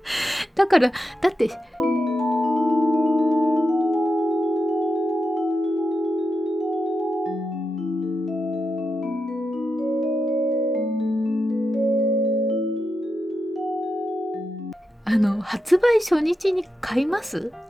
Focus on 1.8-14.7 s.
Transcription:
1.83 3.52 B3 loud
1.96 2.15 D#5 medium
2.07 2.27 A4 medium
2.19 2.39 A5 medium
2.32 2.52 A4 medium
2.44 2.64 D#4 medium
2.56 2.69 E4 medium
2.70 2.89 D#4 medium
2.82 3.01 A4 medium
2.94 3.13 D#5 medium
3.06 3.26 D#4 medium
3.19 3.38 A4 medium
3.32 3.51 A5 medium
3.43 3.55 D#5 medium
3.56 5.33 E4 medium
3.69 3.88 F#5 medium
3.81 4.01 G#4 medium
3.94 4.13 G#5 medium
4.06 4.26 G#4 medium
4.18 4.39 F#4 medium
4.31 4.44 G#4 medium
4.43 4.64 F#4 medium
4.56 4.77 G#4 medium
4.69 4.90 F#5 medium
4.82 5.04 F#4 medium
4.95 5.17 G#4 medium
5.09 5.31 G#5 medium
5.23 5.45 F#5 medium
5.37 7.23 E4 medium
5.51 5.72 G#4 soft
5.64 5.86 F#4 medium
5.77 5.99 G#5 medium
5.91 6.13 G#4 medium
6.05 6.27 F#4 medium
6.18 6.32 G#4 soft
6.32 6.54 F#4 soft
6.46 6.68 G#4 medium
6.60 6.82 F#5 medium
6.73 6.95 F#4 medium
6.86 7.08 G#4 medium
7.00 7.21 G#5 medium
7.13 7.26 F#5 medium
7.26 8.99 F#3 medium
7.52 7.93 C#4 soft
7.78 8.19 E4 medium
8.02 8.43 A4 medium
8.28 8.68 E5 medium
8.53 8.93 A4 soft
8.78 9.03 C#4 medium
9.03 10.72 B3 medium
9.28 9.68 B4 medium
9.53 9.93 D#4 medium
9.79 10.18 C#5 medium
10.03 10.42 D#5 medium
10.28 10.67 C#5 medium
10.52 10.76 B4 medium
10.75 12.47 A3 medium
11.00 11.40 A4 medium
11.26 11.65 C#4 medium
11.50 11.90 B4 medium
11.74 12.15 C#5 medium
11.99 12.41 B4 soft
12.25 12.51 A4 medium
12.50 14.28 E4 medium
12.76 13.19 F#4 soft
13.03 13.45 G#4 soft
13.30 13.72 F#4 soft
13.56 13.97 F#5 medium
13.83 14.23 G#4 soft
14.08 14.33 F#4 soft
14.34 14.73 F#3 medium
14.59 14.73 C#4 soft

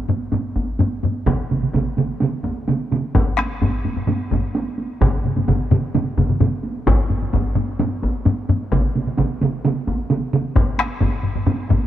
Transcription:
0.09 taiko low-mid medium
0.09 taiko high soft
0.21 taiko high soft
0.32 taiko low-mid medium
0.32 taiko high medium
0.44 taiko high soft
0.56 taiko medium
0.56 taiko high soft
0.67 taiko high soft
0.79 taiko low-mid medium
0.79 taiko high medium
0.91 taiko high soft
1.03 taiko low-mid medium
1.03 taiko high soft
1.14 taiko high soft
1.26 taiko medium
1.26 taiko mid medium
1.26 taiko high medium
1.51 taiko mid medium
1.51 taiko high soft
1.63 taiko mid medium
1.74 taiko medium
1.74 taiko mid medium
1.74 taiko high medium
1.86 taiko high soft
1.97 taiko mid medium
1.97 taiko high soft
2.09 taiko high soft
2.20 taiko mid medium
2.20 taiko high medium
2.32 taiko high soft
2.44 taiko medium
2.44 taiko high medium
2.56 taiko high soft
2.68 taiko mid medium
2.68 taiko high medium
2.80 taiko high soft
2.92 taiko mid medium
2.92 taiko high medium
3.03 taiko high soft
3.15 taiko medium
3.15 taiko low-mid medium
3.15 taiko high medium
3.27 taiko high soft
3.38 taiko rim medium
3.38 taiko high medium
3.62 taiko medium
3.62 taiko low-mid medium
3.62 taiko high medium
3.85 taiko low-mid medium
3.85 taiko high medium
3.96 taiko low-mid medium
3.96 taiko high soft
4.08 taiko low-mid medium
4.08 taiko high medium
4.20 taiko high soft
4.31 taiko medium
4.31 taiko low-mid medium
4.31 taiko high medium
4.43 taiko high soft
4.55 taiko high medium
4.66 taiko high soft
4.78 taiko high soft
4.90 taiko high soft
5.01 taiko medium
5.01 taiko low-mid medium
5.01 taiko mid medium
5.01 taiko high medium
5.13 taiko high soft
5.25 taiko low-mid medium
5.25 taiko mid medium
5.37 taiko low-mid medium
5.37 taiko mid medium
5.37 taiko high soft
5.48 taiko medium
5.48 taiko low-mid medium
5.48 taiko mid medium
5.48 taiko high medium
5.60 taiko high soft
5.71 taiko low-mid loud
5.71 taiko mid loud
5.71 taiko high medium
5.83 taiko high soft
5.94 taiko low-mid medium
5.94 taiko mid medium
5.94 taiko high medium
6.06 taiko high soft
6.17 taiko medium
6.17 taiko low-mid medium
6.17 taiko mid medium
6.17 taiko high soft
6.29 taiko low-mid medium
6.29 taiko mid medium
6.29 taiko high soft
6.40 taiko low-mid medium
6.40 taiko mid medium
6.40 taiko high medium
6.52 taiko high soft
6.63 taiko high soft
6.76 taiko high soft
6.87 taiko loud
6.87 taiko low-mid medium
6.87 taiko high medium
6.98 taiko high soft
7.10 taiko low-mid medium
7.10 taiko high soft
7.22 taiko low-mid medium
7.33 taiko medium
7.33 taiko low-mid medium
7.33 taiko high medium
7.44 taiko high soft
7.56 taiko low-mid medium
7.56 taiko high medium
7.68 taiko high soft
7.79 taiko low-mid loud
7.79 taiko high medium
7.91 taiko high soft
8.02 taiko medium
8.02 taiko high medium
8.14 taiko high soft
8.25 taiko low-mid medium
8.25 taiko high medium
8.49 taiko low-mid medium
8.49 taiko high medium
8.61 taiko high soft
8.72 taiko medium
8.72 taiko mid loud
8.72 taiko high medium
8.84 taiko high soft
8.95 taiko mid medium
8.95 taiko high soft
9.07 taiko mid medium
9.17 taiko medium
9.17 taiko mid loud
9.17 taiko high medium
9.30 taiko high soft
9.41 taiko mid loud
9.41 taiko high medium
9.53 taiko high soft
9.65 taiko mid loud
9.65 taiko high medium
9.76 taiko high soft
9.87 taiko medium
9.87 taiko high medium
9.99 taiko high soft
10.10 taiko mid medium
10.10 taiko high medium
10.33 taiko mid loud
10.33 taiko high medium
10.45 taiko high soft
10.56 taiko loud
10.56 taiko low-mid medium
10.56 taiko high medium
10.67 taiko high soft
10.78 taiko rim medium
10.78 taiko high soft
11.01 taiko medium
11.01 taiko low-mid medium
11.01 taiko high medium
11.24 taiko low-mid medium
11.35 taiko low-mid medium
11.35 taiko high soft
11.47 taiko low-mid loud
11.47 taiko high medium
11.70 taiko medium
11.70 taiko low-mid loud
11.70 taiko high medium
11.82 taiko high soft

